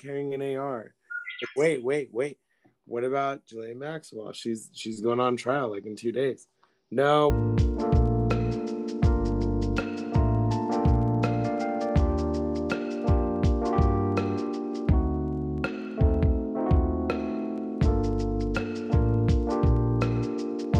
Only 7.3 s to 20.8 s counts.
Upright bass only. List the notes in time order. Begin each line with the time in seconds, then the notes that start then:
Already playing: A1
7.93 A#1
9.04 G1
10.16 A1
10.86 A#1
11.96 D#2
13.09 F2
13.79 G2
14.89 D2
16.01 D#2
16.71 D#2
17.82 G1
18.94 A1
19.64 A#1
20.74 G1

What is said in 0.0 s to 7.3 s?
carrying an AR. Like, wait, wait, wait. What about Ghislaine Maxwell? She's she's going on trial like in two days. No,